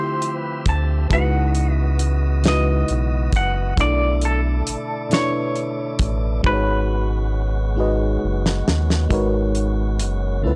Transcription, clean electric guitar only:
0.00 0.37 C5 medium
0.37 0.63 B4 medium
0.69 1.13 A5 loud
1.13 1.73 F#5 medium
1.73 1.97 E5 medium
2.48 3.36 D#5 loud
3.36 3.76 F#5 loud
3.81 4.25 D5 loud
4.25 5.15 A4 medium
5.14 6.41 C#5 medium
6.46 8.19 B4 medium

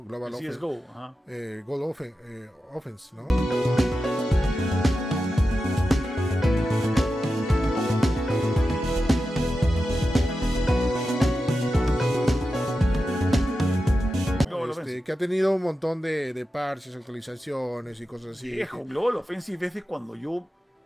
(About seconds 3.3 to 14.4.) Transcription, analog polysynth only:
3.30 3.89 B2 medium
3.30 3.89 B3 medium
3.30 3.89 D4 medium
3.30 3.89 F#4 medium
3.30 3.89 B4 loud
3.92 4.28 B2 medium
3.92 4.28 C#4 medium
3.92 4.28 D4 medium
3.92 4.28 F#4 medium
3.92 4.28 A4 medium
4.31 6.01 A3 loud
4.31 6.01 C#4 medium
4.31 6.01 F#4 medium
4.31 6.01 G#5 loud
6.04 6.41 A3 medium
6.04 6.41 C#4 medium
6.04 6.41 F#4 medium
6.04 6.41 G#4 loud
6.44 8.14 A2 loud
6.44 8.14 B3 medium
6.44 8.14 C#4 medium
6.44 8.14 E4 medium
6.44 8.14 A4 loud
8.16 8.53 A2 medium
8.16 8.53 B3 medium
8.16 8.53 C#4 medium
8.16 8.53 E4 medium
8.16 8.53 F#4 loud
8.56 10.26 E3 loud
8.56 10.26 D4 medium
8.56 10.26 E4 medium
8.56 10.26 G#4 medium
8.56 10.26 B4 loud
10.29 10.65 E3 medium
10.29 10.65 D4 medium
10.29 10.65 E4 medium
10.29 10.65 G#4 medium
10.29 10.65 B4 medium
10.68 12.38 B2 loud
10.68 12.38 C#4 medium
10.68 12.38 D4 medium
10.68 12.38 F#4 medium
10.68 12.38 B4 loud
12.41 12.78 B2 medium
12.41 12.78 C#4 medium
12.41 12.78 D4 medium
12.41 12.78 F#4 medium
12.41 12.78 A4 loud
12.81 14.24 A3 loud
12.81 14.24 C#4 medium
12.81 14.24 F#4 medium
12.81 14.24 G#5 loud
14.27 14.45 A3 loud
14.27 14.45 C#4 medium
14.27 14.45 F#4 medium
14.27 14.45 G#5 loud

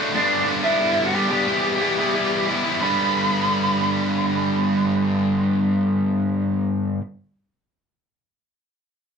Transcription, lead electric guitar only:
0.16 0.46 D4 medium
0.16 0.46 D5 medium
0.64 1.03 E4 medium
0.64 1.06 E5 medium
1.06 1.14 F#4 medium
1.06 1.14 F#5 medium
1.15 1.29 G4 medium
1.15 1.29 G5 medium
1.30 2.43 G4 medium
1.30 2.44 G5 medium
2.81 6.25 B5 medium

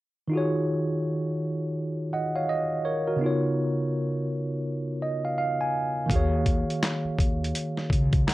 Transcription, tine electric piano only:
0.28 3.15 D#3 medium
0.28 3.16 D#4 medium
0.32 2.09 F4 medium
0.32 2.10 F#4 medium
0.32 2.11 G#4 medium
0.38 2.12 C#5 medium
2.13 2.34 D#5 soft
2.13 2.34 F#5 medium
2.36 2.48 C#5 soft
2.36 2.48 F5 medium
2.49 2.83 D#5 medium
2.85 3.06 A#4 soft
2.85 3.06 C#5 medium
3.07 3.41 F#4 soft
3.07 3.41 A#4 medium
3.16 6.03 C#3 medium
3.16 6.05 B3 medium
3.21 6.06 D#4 medium
3.21 6.07 F4 medium
3.26 6.08 C#5 medium
5.02 5.22 D#5 medium
5.25 5.37 F5 medium
5.38 5.58 F5 medium
5.61 6.07 G#5 medium
6.06 8.33 D#3 medium
6.06 8.33 A#3 medium
6.06 8.33 F5 medium
6.12 8.33 F#4 medium
6.12 8.33 G#4 medium
6.12 8.33 C#5 medium
8.27 8.33 F#5 medium
8.27 8.33 A#5 medium

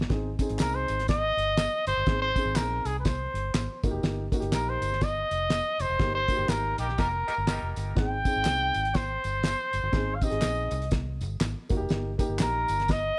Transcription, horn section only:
6.79 6.87 G3 medium
6.79 6.87 A#3 medium
6.79 6.87 D#4 medium
6.79 6.87 A#4 medium
6.99 7.08 G3 medium
6.99 7.08 A#3 loud
6.99 7.08 D#4 medium
6.99 7.08 A#4 loud
7.28 7.34 G3 loud
7.28 7.34 A#3 medium
7.28 7.34 D#4 loud
7.28 7.34 A#4 loud
7.48 7.95 G3 medium
7.48 7.95 A#3 loud
7.48 7.95 D#4 medium
7.48 7.95 A#4 loud

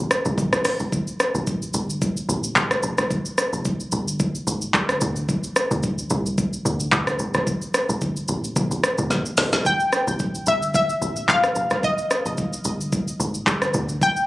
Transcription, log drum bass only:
0.25 0.36 C2 medium
0.38 0.51 A#1 medium
0.53 0.63 A1 medium
0.80 0.91 G1 medium
1.35 1.69 A1 loud
1.74 2.22 G1 medium
2.29 2.53 A1 loud
2.56 2.80 A1 medium
2.83 2.96 F1 loud
2.98 3.09 G1 medium
3.53 3.87 F1 loud
3.92 4.40 G1 loud
4.47 4.71 G#1 medium
4.74 4.98 G1 medium
5.02 5.25 D2 loud
5.71 6.05 D2 medium
6.11 6.58 C2 loud
6.65 6.89 D2 medium
6.92 7.16 D2 loud
7.20 7.33 G1 medium
7.35 7.45 A1 loud
7.89 8.24 G1 loud
8.29 8.52 A1 medium
8.56 8.69 A#1 loud
8.71 8.82 A1 medium
8.98 9.09 D2 medium
9.10 9.24 A#1 medium
9.38 9.51 A1 loud
9.53 9.63 G1 loud
10.07 10.42 A1 loud
10.47 10.95 G1 medium
11.02 11.25 A1 medium
11.29 11.52 A1 medium
11.56 11.69 F1 loud
11.71 11.82 G1 medium
12.26 12.60 F1 loud
12.65 13.13 G1 medium
13.20 13.43 G#1 medium
13.47 13.71 G1 medium
13.74 13.98 D2 loud

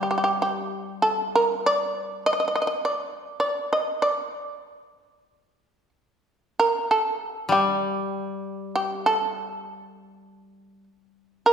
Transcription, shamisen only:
0.03 0.09 G4 soft
0.11 0.17 G4 medium
0.18 0.23 G4 soft
0.24 0.31 G4 medium
0.42 1.00 G4 medium
1.02 1.32 A4 medium
1.35 1.64 A#4 medium
1.66 2.04 D5 medium
2.04 2.22 A#4 medium
2.26 2.32 D#5 medium
2.33 2.39 D#5 medium
2.40 2.47 D#5 medium
2.48 2.54 D#5 medium
2.56 2.61 D#5 medium
2.62 2.66 D#5 medium
2.67 2.74 D#5 medium
2.85 3.39 D5 medium
3.40 3.69 D5 medium
3.73 4.01 D#5 medium
4.02 4.70 D5 medium
4.70 4.84 D#5 medium
4.84 5.08 D5 medium
5.08 5.22 D#5 medium
5.22 5.89 D5 medium
6.59 6.88 A#4 medium
6.91 7.28 A4 medium
7.28 7.48 G4 medium
7.52 8.70 G4 medium
8.76 9.04 G4 medium
9.06 10.84 A4 medium
11.46 11.52 A#4 medium

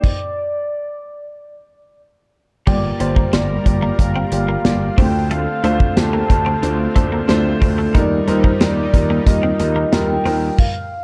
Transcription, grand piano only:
2.66 2.91 A#3 medium
2.66 2.91 F4 medium
2.66 2.92 G4 medium
2.66 2.92 D5 loud
2.99 3.24 A#3 medium
2.99 3.24 F4 medium
2.99 3.25 G4 medium
2.99 3.25 D5 loud
3.32 3.57 A#3 medium
3.32 3.57 F4 medium
3.32 3.57 G4 medium
3.32 3.58 D5 medium
3.65 3.90 A#3 medium
3.65 3.90 F4 medium
3.65 3.90 G4 medium
3.65 3.91 D5 medium
3.98 4.23 A#3 medium
3.98 4.23 F4 medium
3.98 4.23 G4 medium
3.98 4.24 D5 medium
4.32 4.56 A#3 medium
4.32 4.56 F4 medium
4.32 4.57 G4 medium
4.32 4.57 D5 medium
4.64 4.89 A#3 medium
4.64 4.89 F4 medium
4.64 4.89 G4 medium
4.64 4.90 D5 loud
4.97 5.50 A3 medium
4.97 5.50 D4 medium
4.97 5.51 F4 medium
4.97 5.51 C5 medium
5.63 5.88 A3 medium
5.63 5.88 D4 medium
5.63 5.88 F4 medium
5.63 5.89 C5 loud
5.96 6.21 A3 medium
5.96 6.21 D4 medium
5.96 6.21 F4 medium
5.96 6.21 G4 medium
6.29 6.54 A3 medium
6.29 6.54 D4 medium
6.29 6.54 F4 medium
6.29 6.54 C5 medium
6.62 6.87 A3 medium
6.62 6.87 D4 medium
6.62 6.87 F4 medium
6.62 6.87 C5 medium
6.95 7.20 A3 medium
6.95 7.20 D4 medium
6.95 7.20 F4 medium
6.95 7.20 C5 medium
7.28 7.53 A3 loud
7.28 7.53 D4 loud
7.28 7.53 F4 loud
7.28 7.53 C5 loud
7.61 7.86 A3 medium
7.61 7.86 D4 medium
7.61 7.86 F4 medium
7.61 7.86 C5 loud
7.94 8.19 G3 loud
7.94 8.19 D#4 medium
7.94 8.19 F4 medium
7.94 8.19 A#4 loud
8.27 8.52 G3 loud
8.27 8.52 D#4 medium
8.27 8.52 F4 medium
8.27 8.52 A#4 loud
8.60 8.85 G3 medium
8.60 8.85 D#4 medium
8.60 8.85 F4 medium
8.60 8.85 A#4 medium
8.93 9.18 G3 medium
8.93 9.18 D#4 medium
8.93 9.18 F4 medium
8.93 9.18 A#4 medium
9.26 9.51 G3 medium
9.26 9.51 D#4 medium
9.26 9.51 F4 medium
9.26 9.51 A#4 medium
9.59 9.84 G3 medium
9.59 9.84 D#4 medium
9.59 9.84 F4 medium
9.59 9.84 A#4 medium
9.92 10.17 G3 medium
9.92 10.17 D#4 medium
9.92 10.17 F4 medium
9.92 10.17 A#4 loud
10.25 10.49 G3 medium
10.25 10.50 D#4 medium
10.25 10.50 F4 medium
10.25 10.50 A#4 medium

